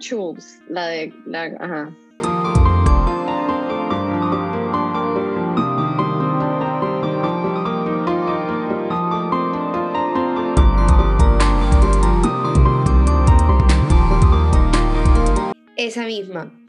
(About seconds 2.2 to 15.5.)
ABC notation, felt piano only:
X:1
M:4/4
L:1/8
Q:1/4=144
K:Gm
V:1 name="Felt piano"
F, A, C D F D C A, | G,, F, G, B, D B, G, F, | C, E, G, C D C G, E, | F, G, B, E F E B, G, |
F, A, C D F D C A, | G,, F, G, B, D B, G, F, | C, E, G, C D C G, E, | F, G, B, E F E B, G, |]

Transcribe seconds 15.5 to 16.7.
Esa misma.